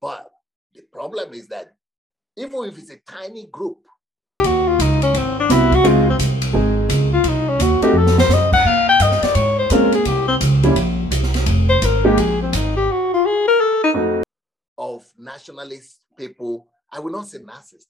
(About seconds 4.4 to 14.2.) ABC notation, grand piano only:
X:1
M:4/4
L:1/8
Q:"Swing" 1/4=170
K:Fm
V:1 name="Grand piano"
z6 [=B,C=E_G] z | [A,CEF] z3 [A,CEA]3 z | z3 [=A,CE_G] z4 | z6 [A,CDF] z |
z3 [G,B,D=E] z4 | z3 [A,B,EG] z4 | z6 [F,,=A,CE_G]2 |]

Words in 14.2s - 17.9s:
of nationalist people, I will not say Nazis.